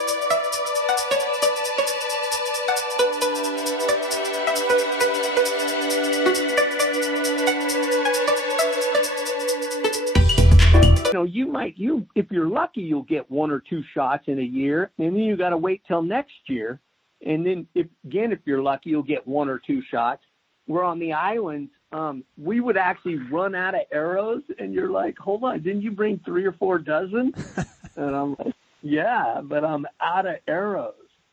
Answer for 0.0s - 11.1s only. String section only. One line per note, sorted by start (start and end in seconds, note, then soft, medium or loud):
0.00 0.27 E4 medium
0.00 3.61 B4 medium
0.00 3.81 D5 medium
0.00 0.16 F#5 medium
0.71 4.31 A5 medium
2.99 10.16 D4 medium
3.14 6.57 G4 medium
3.14 7.81 E5 medium
3.57 7.32 F#5 medium
7.02 10.16 B4 medium
7.16 10.16 C#5 medium
7.27 10.16 A5 medium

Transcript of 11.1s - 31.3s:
know you might you if you're lucky you'll get one or two shots in a year, and then you got to wait till next year, and then if again if you're lucky you'll get one or two shots. We're on the islands. Um, we would actually run out of arrows, and you're like, hold on, didn't you bring three or four dozen? and I'm like, yeah, but I'm out of arrows.